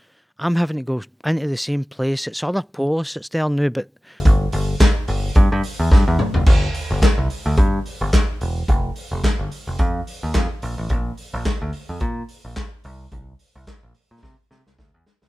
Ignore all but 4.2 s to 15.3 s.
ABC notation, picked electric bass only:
X:1
M:4/4
L:1/16
Q:"Swing 16ths" 1/4=108
K:Gdor
V:1 name="Picked electric bass" clef=bass
G,,,2 G,,,2 z2 G,,,2 G,, G,, z E,, G,, E,, z ^F,,, | G,,,2 z G,,, z C,, z D,, G,,2 z G,,, z2 E,,,2 | F,,,2 z F,,, z G,,, z F,,, F,,2 z _E,, F,, z B,,, A,,, | B,,,2 z B,,, z D,, z F,, B,,2 z B,,, z2 C,,2 |
C,,2 z C,, z B,,, z B,, C, z C, C,, D,, E,, z C,, |]